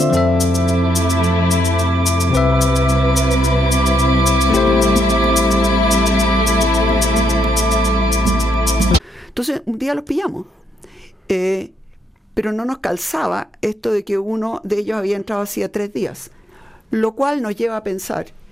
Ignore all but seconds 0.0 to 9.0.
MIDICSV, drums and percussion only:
0, 0, Header, 1, 2, 480
1, 0, Start_track
1, 0, Key_signature, 0, "minor"
1, 0, Tempo, 550459
1, 116, Time_signature, 4, 2, 24, 8
1, 7838, End_track
2, 0, Start_track
2, 0, Title_t, "Drums"
2, 0, Note_on_c, 9, 62, 48
2, 0, Note_on_c, 9, 82, 45
2, 85, Note_off_c, 9, 62, 0
2, 88, Note_off_c, 9, 82, 0
2, 115, Note_on_c, 9, 82, 28
2, 202, Note_off_c, 9, 82, 0
2, 353, Note_on_c, 9, 82, 62
2, 440, Note_off_c, 9, 82, 0
2, 477, Note_on_c, 9, 82, 37
2, 564, Note_off_c, 9, 82, 0
2, 594, Note_on_c, 9, 82, 29
2, 681, Note_off_c, 9, 82, 0
2, 834, Note_on_c, 9, 82, 68
2, 921, Note_off_c, 9, 82, 0
2, 958, Note_on_c, 9, 82, 37
2, 1046, Note_off_c, 9, 82, 0
2, 1079, Note_on_c, 9, 82, 25
2, 1166, Note_off_c, 9, 82, 0
2, 1316, Note_on_c, 9, 82, 72
2, 1404, Note_off_c, 9, 82, 0
2, 1439, Note_on_c, 9, 82, 39
2, 1526, Note_off_c, 9, 82, 0
2, 1560, Note_on_c, 9, 82, 27
2, 1648, Note_off_c, 9, 82, 0
2, 1798, Note_on_c, 9, 82, 66
2, 1886, Note_off_c, 9, 82, 0
2, 1922, Note_on_c, 9, 82, 39
2, 2009, Note_off_c, 9, 82, 0
2, 2043, Note_on_c, 9, 82, 29
2, 2131, Note_off_c, 9, 82, 0
2, 2279, Note_on_c, 9, 82, 65
2, 2367, Note_off_c, 9, 82, 0
2, 2404, Note_on_c, 9, 82, 39
2, 2491, Note_off_c, 9, 82, 0
2, 2521, Note_on_c, 9, 82, 29
2, 2608, Note_off_c, 9, 82, 0
2, 2760, Note_on_c, 9, 82, 67
2, 2847, Note_off_c, 9, 82, 0
2, 2886, Note_on_c, 9, 82, 34
2, 2973, Note_off_c, 9, 82, 0
2, 3001, Note_on_c, 9, 82, 29
2, 3088, Note_off_c, 9, 82, 0
2, 3240, Note_on_c, 9, 82, 70
2, 3328, Note_off_c, 9, 82, 0
2, 3366, Note_on_c, 9, 82, 38
2, 3454, Note_off_c, 9, 82, 0
2, 3480, Note_on_c, 9, 82, 29
2, 3567, Note_off_c, 9, 82, 0
2, 3718, Note_on_c, 9, 82, 68
2, 3805, Note_off_c, 9, 82, 0
2, 3845, Note_on_c, 9, 82, 42
2, 3932, Note_off_c, 9, 82, 0
2, 3960, Note_on_c, 9, 82, 31
2, 4048, Note_off_c, 9, 82, 0
2, 4074, Note_on_c, 9, 63, 54
2, 4162, Note_off_c, 9, 63, 0
2, 4201, Note_on_c, 9, 82, 68
2, 4288, Note_off_c, 9, 82, 0
2, 4323, Note_on_c, 9, 63, 58
2, 4324, Note_on_c, 9, 62, 49
2, 4328, Note_on_c, 9, 82, 42
2, 4410, Note_off_c, 9, 63, 0
2, 4411, Note_off_c, 9, 62, 0
2, 4415, Note_off_c, 9, 82, 0
2, 4443, Note_on_c, 9, 82, 30
2, 4530, Note_off_c, 9, 82, 0
2, 4569, Note_on_c, 9, 62, 48
2, 4656, Note_off_c, 9, 62, 0
2, 4678, Note_on_c, 9, 82, 73
2, 4765, Note_off_c, 9, 82, 0
2, 4804, Note_on_c, 9, 82, 38
2, 4892, Note_off_c, 9, 82, 0
2, 4920, Note_on_c, 9, 82, 29
2, 5007, Note_off_c, 9, 82, 0
2, 5156, Note_on_c, 9, 82, 74
2, 5243, Note_off_c, 9, 82, 0
2, 5286, Note_on_c, 9, 82, 41
2, 5373, Note_off_c, 9, 82, 0
2, 5398, Note_on_c, 9, 62, 32
2, 5401, Note_on_c, 9, 82, 31
2, 5485, Note_off_c, 9, 62, 0
2, 5488, Note_off_c, 9, 82, 0
2, 5639, Note_on_c, 9, 82, 74
2, 5727, Note_off_c, 9, 82, 0
2, 5763, Note_on_c, 9, 62, 42
2, 5764, Note_on_c, 9, 82, 42
2, 5850, Note_off_c, 9, 62, 0
2, 5851, Note_off_c, 9, 82, 0
2, 5879, Note_on_c, 9, 82, 29
2, 5966, Note_off_c, 9, 82, 0
2, 6009, Note_on_c, 9, 63, 57
2, 6097, Note_off_c, 9, 63, 0
2, 6121, Note_on_c, 9, 82, 68
2, 6209, Note_off_c, 9, 82, 0
2, 6246, Note_on_c, 9, 82, 37
2, 6248, Note_on_c, 9, 62, 51
2, 6248, Note_on_c, 9, 63, 56
2, 6333, Note_off_c, 9, 82, 0
2, 6335, Note_off_c, 9, 62, 0
2, 6335, Note_off_c, 9, 63, 0
2, 6362, Note_on_c, 9, 82, 31
2, 6449, Note_off_c, 9, 82, 0
2, 6487, Note_on_c, 9, 62, 51
2, 6575, Note_off_c, 9, 62, 0
2, 6600, Note_on_c, 9, 82, 72
2, 6688, Note_off_c, 9, 82, 0
2, 6725, Note_on_c, 9, 82, 38
2, 6812, Note_off_c, 9, 82, 0
2, 6843, Note_on_c, 9, 82, 30
2, 6930, Note_off_c, 9, 82, 0
2, 7082, Note_on_c, 9, 82, 73
2, 7170, Note_off_c, 9, 82, 0
2, 7198, Note_on_c, 9, 63, 66
2, 7206, Note_on_c, 9, 64, 78
2, 7210, Note_on_c, 9, 82, 44
2, 7285, Note_off_c, 9, 63, 0
2, 7293, Note_off_c, 9, 64, 0
2, 7297, Note_off_c, 9, 82, 0
2, 7325, Note_on_c, 9, 82, 29
2, 7412, Note_off_c, 9, 82, 0
2, 7445, Note_on_c, 9, 62, 27
2, 7533, Note_off_c, 9, 62, 0
2, 7563, Note_on_c, 9, 82, 77
2, 7650, Note_off_c, 9, 82, 0
2, 7672, Note_on_c, 9, 64, 67
2, 7678, Note_on_c, 9, 62, 45
2, 7687, Note_on_c, 9, 82, 43
2, 7759, Note_off_c, 9, 64, 0
2, 7765, Note_off_c, 9, 62, 0
2, 7774, Note_off_c, 9, 82, 0
2, 7799, Note_on_c, 9, 36, 102
2, 7800, Note_on_c, 9, 82, 31
2, 7838, Note_off_c, 9, 36, 0
2, 7838, Note_off_c, 9, 82, 0
2, 7838, End_track
0, 0, End_of_file